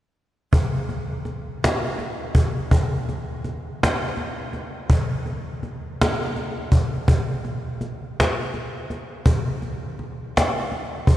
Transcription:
0.53 cajon bass
0.89 cajon slap
1.25 cajon slap
1.64 cajon slap
1.99 cajon slap
2.35 cajon bass
2.71 cajon bass
3.09 cajon slap
3.44 cajon slap
3.83 cajon slap
4.17 cajon slap
4.53 cajon slap
4.90 cajon bass
5.26 cajon slap
5.63 cajon slap
6.02 cajon slap
6.36 cajon slap
6.72 cajon bass
7.08 cajon bass
7.45 cajon slap
7.81 cajon slap
8.20 cajon slap
8.54 cajon slap
8.90 cajon slap
9.26 cajon bass
9.62 cajon slap
9.99 cajon slap
10.37 cajon slap
10.72 cajon slap
11.07 cajon bass

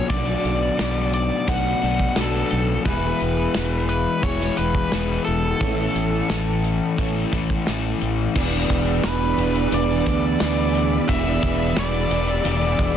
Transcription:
Already playing: B3 D4
0.09 B1 B2 F#3 A3 B3 D4 F#4 D5, kick, closed hi-hat
0.45 B1, closed hi-hat
0.78 B1 B2 F#3 B3 D4, snare, closed hi-hat
1.13 D5, closed hi-hat
1.48 B1 B2 F#3 A3 B3 D4 F#4 F#5, kick, closed hi-hat
1.82 B1 F#3 B3 D4, closed hi-hat
1.99 kick
2.16 B1 B2 F#3 B3 D4 A4, snare, closed hi-hat
2.51 B1, closed hi-hat
2.85 E1 E3 G#3 B3 E4 G#4 B4, kick, closed hi-hat
3.20 E1, closed hi-hat
3.54 E1 E3 G#3 B3 E4, snare, closed hi-hat
3.89 B4, closed hi-hat
4.22 E1 E3 G#3 B3 E4 C#5, kick, closed hi-hat
4.26 G#4
4.41 snare
4.57 E1 G#3 B3 E4 B4, closed hi-hat
4.75 kick
4.92 E1 E3 G#3 B3 E4, snare, closed hi-hat
5.25 E1 A4, closed hi-hat
5.60 A1 A2 E3 A3 B3 C#4 E4 A4 C#5, kick, closed hi-hat
5.95 A1, closed hi-hat
6.28 A1 E3 A3 C#4 E4, snare, closed hi-hat
6.64 closed hi-hat
6.97 A1 A2 E3 A3 B3 C#4 E4 A4 C#5, kick, closed hi-hat
7.32 A1 A3 C#4 E4, kick, closed hi-hat
7.50 kick
7.67 A1 E3 A3 C#4 E4, snare, closed hi-hat
8.01 A1, closed hi-hat
8.35 E1 E3 B3 D4 G#4 B4 D5 B5 E6, kick, crash
8.70 E1, kick, closed hi-hat
8.87 closed hi-hat
9.04 E1 B3 D4 G#4 B4, snare, closed hi-hat
9.37 E1 D4 G#4 B4, closed hi-hat
9.55 closed hi-hat
9.71 E1 E3 B3 D4 G#4 B4 D5, closed hi-hat
10.06 D2, kick, snare, closed hi-hat
10.39 D2 B3 D4 G#4 B4, snare, closed hi-hat
10.75 closed hi-hat
11.08 E1 E3 B3 D4 G#4 B4 E5, kick, closed hi-hat
11.43 E1, kick, closed hi-hat
11.76 E1 B3 D4 G#4 B4 D5, snare, closed hi-hat
11.94 closed hi-hat
12.10 E1 D4 G#4 B4, closed hi-hat
12.28 closed hi-hat
12.44 E1 E3 B3 D4 G#4 B4, closed hi-hat
12.79 E1, kick, closed hi-hat

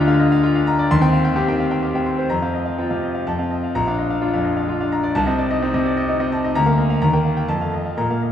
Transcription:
Already playing: D2 D4 F4 D#5 F5 A#5
0.08 D3 F5
0.19 D#5
0.32 F5
0.43 F4
0.55 D4 F5
0.67 A#5
0.79 D5
0.91 D#2 C6
1.01 C4 G5
1.13 F5
1.25 G5
1.36 C4 G4
1.48 D#3 G5
1.60 F5
1.71 G5
1.83 G4
1.95 C4 G5
2.06 C6
2.19 C5
2.30 F2 A#5
2.42 C4 F5
2.54 D#5
2.66 F5
2.78 C4 F4
2.90 C3 F5
3.03 D#5
3.15 F5
3.27 F2 A5
3.39 C4 F5
3.51 D#5
3.64 F5
3.75 A#1 A#5
3.87 D4 F5
3.98 D#5
4.10 F5
4.22 D4 F4
4.34 F2 F5
4.44 D#5
4.57 F5
4.68 F4
4.81 D4 F5
4.92 A#5
5.03 D5
5.15 C2 A5
5.27 C4 D#5
5.39 D5
5.50 D#4 D#5
5.62 C4 D#4
5.74 C3 D#5
5.86 D5
5.97 D#5
6.08 D#4
6.20 C4 D#5
6.32 A5
6.44 D#4 D#5
6.55 D2 A#5
6.66 A#3 F5
6.78 D#5
6.90 F5
7.02 D#2 A#5
7.13 A#3 G5
7.25 F5
7.37 G5
7.48 F2 A5
7.61 A3 F5
7.74 D#5
7.86 F5
7.97 A#2 A#5
8.10 A#3 F5
8.22 D#5

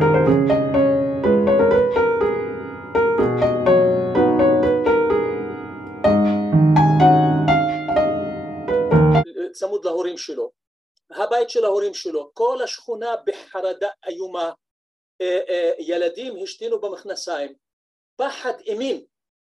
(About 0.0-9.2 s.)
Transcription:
Already playing: G#1 G#2 D#3 C4 G#4 C5 G#5
0.00 A#4 A#5
0.14 C5
0.26 C#3 G#4
0.50 D#5
0.74 C#4 C#5
1.24 G#3 F4 B4
1.47 C#5
1.59 A#4
1.71 B4
1.96 A#4
2.21 G#4
2.95 A#4
3.18 B2 G#4
3.42 D#5
3.66 F#3 C#5
4.15 B3 D#4 F#4 B4
4.39 C#5
4.63 B4
4.86 A#4
5.10 G#4
6.04 G#2 D#5
6.52 D#3
6.76 G#5
7.00 C#4 D#4 F#4 F#5
7.48 F5
7.88 F5
7.96 D#5
8.68 B4
8.91 D#2 A#4
9.15 F5

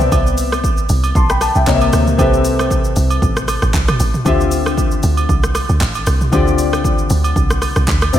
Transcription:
Already playing: B3 C4 D5 E5
0.00 mid tom, shaker
0.12 C2, kick, high agogo, shaker
0.27 shaker
0.38 open hi-hat, shaker
0.52 cross-stick, high agogo, shaker
0.64 kick, shaker
0.77 shaker
0.89 C2, open hi-hat, shaker
1.04 high agogo, shaker
1.15 B1 A5 C6, kick, shaker
1.30 G5 B5, cross-stick, shaker
1.41 A5, cross-stick, open hi-hat, high agogo, shaker
1.55 C2 E5 G5, shaker
1.67 C2 C3 A#3 C#5 D#5, kick, clap, shaker
1.75 E5
1.81 high agogo, shaker
1.93 D2, cross-stick, open hi-hat, shaker
2.07 mid tom, shaker
2.18 C2 C3 C4 G4 A4 B4 E5, kick, high agogo, shaker
2.34 shaker
2.45 open hi-hat, shaker
2.59 cross-stick, high agogo, shaker
2.71 kick, shaker
2.84 shaker
2.96 C2, open hi-hat, shaker
3.10 high agogo, shaker
3.22 A1, kick, shaker
3.37 cross-stick, shaker
3.48 cross-stick, open hi-hat, high agogo, shaker
3.62 A1, cross-stick, shaker
3.74 C2, kick, clap, shaker
3.88 cross-stick, mid tom, high agogo, shaker
4.00 A1, open hi-hat, shaker
4.14 mid tom, shaker
4.25 D2 D3 C4 F4 G4 E5, kick, high agogo, shaker
4.40 shaker
4.51 open hi-hat, shaker
4.66 cross-stick, high agogo, shaker
4.78 kick, shaker
4.91 shaker
5.03 D2, open hi-hat, shaker
5.17 high agogo, shaker
5.29 C2, kick, shaker
5.43 cross-stick, shaker
5.55 cross-stick, open hi-hat, high agogo, shaker
5.69 D2, shaker
5.81 A1, kick, clap, shaker
5.95 high agogo, shaker
6.07 C2, cross-stick, open hi-hat, shaker
6.21 mid tom, shaker
6.32 D2 D3 C4 F4 G4 D5, kick, high agogo, shaker
6.47 shaker
6.58 open hi-hat, shaker
6.73 cross-stick, high agogo, shaker
6.84 kick, shaker
6.98 shaker
7.10 D2, open hi-hat, shaker
7.24 high agogo, shaker
7.36 C2, kick, shaker
7.50 cross-stick, shaker
7.62 cross-stick, open hi-hat, high agogo, shaker
7.76 C2, cross-stick, shaker
7.88 D2, kick, clap, shaker
8.02 cross-stick, high agogo, shaker
8.13 C2 B3 C4 E4, open hi-hat, shaker

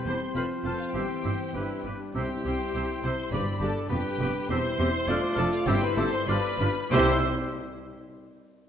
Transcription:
Already playing: G3 C4 C5
0.06 E1 E2 C4 E4 G4 C5 C6 G6
0.34 F1 F2 F3 C4 F4 B4 C5 B5 F6
0.64 F1 F2 C4 F4 A4 C5 A5 F6
0.80 F4 F5
0.94 G1 G2 E3 C4 E4 G4 C5 G5 E6
1.24 G1 G2 C4 E4 G4 C5 E6
1.54 G1 G2 G3 D4 E4 G4 B4 D6
1.84 G1 G2 D4 G4 B4 D6
2.15 C2 C3 C4 E4 G4 C5 G5 E6
2.45 C2 C3 C4 E4 G4 C5 E6
2.74 C2 C3 C4 E4 G4 C5 E6
3.03 C2 C3 C4 E4 G4 C5 C6 E6
3.32 G1 G2 D4 G4 B4 D5 B5 D6
3.60 G1 G2 D4 G4 A4 D5 A5 D6
3.89 F1 F2 G3 B3 G4 B4 G5 D6
4.19 F1 F2 B3 G4 B4 D6
4.49 E1 E2 C4 E4 G4 C5 C6 E6
4.79 E1 E2 C4 G4 C5 E6
5.07 F1 F2 A3 D4 F4 A4 D5 F6
5.36 F1 F2 D4 F4 A4 D5 A5 F6
5.52 F4 F5
5.66 G1 G2 G3 C4 E4 G4 C5 G5 E6
5.81 B4 B5
5.96 G1 G2 C4 E4 G4 A4 C5 A5 E6
6.13 C5 C6
6.28 G1 G2 D4 F4 G4 B4 D5 B5 F6
6.60 G1 G2 D4 F4 G4 D5 F6
6.92 C2 C3 G3 E4 G4 C5 E5 C6 E6

